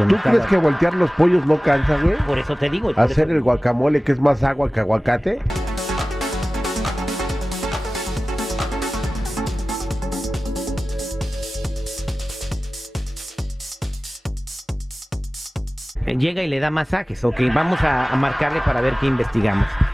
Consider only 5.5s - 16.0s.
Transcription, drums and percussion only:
5.56 kick loud
5.56 closed hi-hat medium
5.56 ride medium
5.56 shaker medium
5.67 snare soft
5.67 closed hi-hat soft
5.77 open hi-hat loud
5.77 ride medium
5.77 shaker medium
5.89 closed hi-hat medium
5.99 kick loud
5.99 snare loud
5.99 clap loud
5.99 closed hi-hat medium
5.99 ride medium
5.99 shaker medium
6.10 snare soft
6.10 closed hi-hat medium
6.21 snare medium
6.21 open hi-hat medium
6.21 ride medium
6.21 shaker medium
6.33 snare soft
6.33 closed hi-hat medium
6.43 kick loud
6.43 closed hi-hat medium
6.43 ride medium
6.43 shaker medium
6.54 closed hi-hat medium
6.64 open hi-hat loud
6.64 ride medium
6.64 shaker medium
6.76 closed hi-hat medium
6.86 kick loud
6.86 snare loud
6.86 clap loud
6.86 closed hi-hat medium
6.86 ride medium
6.86 shaker medium
6.98 closed hi-hat medium
6.98 closed hi-hat soft
7.08 open hi-hat medium
7.08 ride medium
7.08 shaker medium
7.20 closed hi-hat medium
7.29 kick loud
7.29 closed hi-hat medium
7.29 ride medium
7.29 shaker medium
7.41 snare medium
7.41 closed hi-hat medium
7.52 open hi-hat loud
7.52 ride medium
7.52 shaker medium
7.63 closed hi-hat medium
7.73 kick loud
7.73 snare loud
7.73 clap loud
7.73 closed hi-hat medium
7.73 open hi-hat medium
7.73 ride medium
7.85 snare medium
7.85 closed hi-hat medium
7.95 open hi-hat medium
7.95 ride medium
7.95 shaker medium
8.06 closed hi-hat medium
8.17 kick loud
8.17 closed hi-hat medium
8.17 ride medium
8.28 closed hi-hat medium
8.38 open hi-hat loud
8.38 ride medium
8.50 closed hi-hat medium
8.60 kick loud
8.60 snare loud
8.60 clap loud
8.60 closed hi-hat medium
8.60 ride medium
8.60 shaker medium
8.72 snare soft
8.72 closed hi-hat medium
8.82 snare soft
8.82 open hi-hat medium
8.82 ride medium
8.82 shaker medium
8.93 snare soft
8.93 closed hi-hat medium
9.04 kick loud
9.04 closed hi-hat medium
9.04 shaker medium
9.15 snare soft
9.15 closed hi-hat medium
9.25 open hi-hat loud
9.25 shaker medium
9.37 closed hi-hat medium
9.47 kick loud
9.47 snare loud
9.47 closed hi-hat medium
9.47 shaker medium
9.58 snare soft
9.58 closed hi-hat medium
9.68 snare soft
9.68 open hi-hat medium
9.68 shaker medium
9.80 snare soft
9.80 closed hi-hat medium
9.91 kick loud
9.91 closed hi-hat medium
9.91 shaker medium
10.02 closed hi-hat medium
10.12 open hi-hat loud
10.12 shaker medium
10.24 closed hi-hat medium
10.34 kick loud
10.34 snare loud
10.34 closed hi-hat medium
10.34 shaker medium
10.45 closed hi-hat soft
10.45 closed hi-hat medium
10.56 open hi-hat medium
10.56 shaker medium
10.67 closed hi-hat medium
10.78 kick loud
10.78 closed hi-hat medium
10.78 shaker medium
10.89 snare soft
10.89 closed hi-hat medium
10.99 open hi-hat loud
10.99 shaker medium
11.11 closed hi-hat medium
11.21 kick loud
11.21 snare loud
11.21 closed hi-hat medium
11.21 open hi-hat medium
11.32 snare medium
11.32 closed hi-hat medium
11.42 open hi-hat loud
11.42 shaker medium
11.54 closed hi-hat medium
11.65 kick loud
11.65 closed hi-hat medium
11.65 shaker medium
11.76 snare soft
11.76 closed hi-hat medium
11.86 open hi-hat loud
11.86 shaker medium
11.97 snare soft
11.97 closed hi-hat medium
12.08 kick loud
12.08 snare loud
12.08 closed hi-hat medium
12.08 shaker medium
12.19 snare loud
12.19 closed hi-hat medium
12.19 shaker medium
12.29 snare loud
12.29 open hi-hat loud
12.29 shaker medium
12.41 snare loud
12.41 closed hi-hat medium
12.41 shaker medium
12.52 kick loud
12.52 closed hi-hat medium
12.52 shaker medium
12.63 snare soft
12.63 closed hi-hat soft
12.73 open hi-hat loud
12.73 shaker medium
12.85 closed hi-hat medium
12.95 kick loud
12.95 snare loud
12.95 closed hi-hat medium
12.95 shaker medium
13.06 snare soft
13.06 closed hi-hat medium
13.16 snare soft
13.16 open hi-hat loud
13.16 shaker medium
13.28 snare soft
13.28 closed hi-hat medium
13.38 kick loud
13.38 closed hi-hat medium
13.38 shaker medium
13.50 closed hi-hat medium
13.60 open hi-hat loud
13.60 shaker medium
13.72 closed hi-hat medium
13.82 kick loud
13.82 snare loud
13.82 closed hi-hat medium
13.82 shaker medium
13.93 closed hi-hat soft
13.93 closed hi-hat medium
14.04 open hi-hat medium
14.04 shaker medium
14.15 closed hi-hat medium
14.25 kick loud
14.25 closed hi-hat medium
14.37 closed hi-hat soft
14.47 open hi-hat loud
14.59 closed hi-hat soft
14.69 kick loud
14.69 closed hi-hat medium
14.80 closed hi-hat medium
14.91 open hi-hat medium
15.02 closed hi-hat medium
15.12 kick loud
15.12 closed hi-hat medium
15.24 closed hi-hat medium
15.34 open hi-hat loud
15.46 closed hi-hat medium
15.56 kick loud
15.56 closed hi-hat soft
15.67 closed hi-hat medium
15.78 open hi-hat medium
15.89 closed hi-hat medium

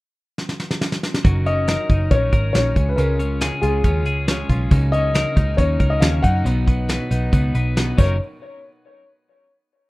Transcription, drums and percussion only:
0.38 snare medium
0.49 snare medium
0.60 snare medium
0.71 snare medium
0.81 snare medium
0.92 snare medium
1.03 snare medium
1.14 snare medium
1.25 kick loud
1.25 closed hi-hat medium
1.46 closed hi-hat medium
1.68 snare loud
1.68 closed hi-hat medium
1.90 kick medium
1.90 closed hi-hat medium
2.11 kick medium
2.11 closed hi-hat medium
2.33 kick medium
2.33 closed hi-hat medium
2.55 snare loud
2.55 closed hi-hat medium
2.76 kick medium
2.76 closed hi-hat medium
2.98 closed hi-hat medium
3.19 closed hi-hat medium
3.41 snare loud
3.41 closed hi-hat medium
3.63 closed hi-hat medium
3.84 kick medium
3.84 closed hi-hat medium
4.06 closed hi-hat medium
4.28 snare medium
4.28 closed hi-hat medium
4.50 kick medium
4.50 closed hi-hat medium
4.71 kick loud
4.71 closed hi-hat medium
4.93 closed hi-hat medium
5.15 snare loud
5.15 closed hi-hat medium
5.37 kick medium
5.37 closed hi-hat medium
5.58 kick medium
5.58 closed hi-hat medium
5.80 kick medium
5.80 closed hi-hat medium
6.02 snare loud
6.02 closed hi-hat medium
6.24 kick medium
6.24 closed hi-hat medium
6.46 closed hi-hat medium
6.67 kick medium
6.67 closed hi-hat medium
6.89 snare loud
6.89 closed hi-hat medium
7.11 closed hi-hat medium
7.33 kick medium
7.33 closed hi-hat medium
7.55 closed hi-hat medium
7.77 snare loud
7.77 closed hi-hat medium
7.98 kick medium
7.98 crash medium

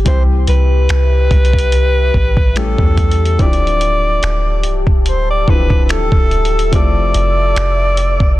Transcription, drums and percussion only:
0.06 kick loud
0.06 closed hi-hat medium
0.47 closed hi-hat medium
0.89 finger snap loud
0.89 closed hi-hat medium
1.31 kick medium
1.31 closed hi-hat soft
1.45 closed hi-hat medium
1.53 kick medium
1.59 closed hi-hat medium
1.72 closed hi-hat medium
2.14 kick medium
2.37 kick medium
2.56 finger snap loud
2.56 closed hi-hat medium
2.78 kick medium
2.97 kick medium
2.97 closed hi-hat medium
3.11 closed hi-hat soft
3.25 closed hi-hat soft
3.39 kick loud
3.39 closed hi-hat soft
3.53 closed hi-hat soft
3.67 closed hi-hat soft
3.81 closed hi-hat medium
4.23 finger snap loud
4.23 closed hi-hat medium
4.63 closed hi-hat medium
4.87 kick medium
5.06 closed hi-hat medium
5.48 kick medium
5.70 kick medium
5.89 finger snap medium
5.89 closed hi-hat medium
6.12 kick medium
6.31 closed hi-hat soft
6.45 closed hi-hat soft
6.59 closed hi-hat medium
6.73 kick loud
6.73 closed hi-hat medium
7.14 closed hi-hat medium
7.56 finger snap loud
7.56 closed hi-hat medium
7.97 closed hi-hat medium
8.20 kick loud

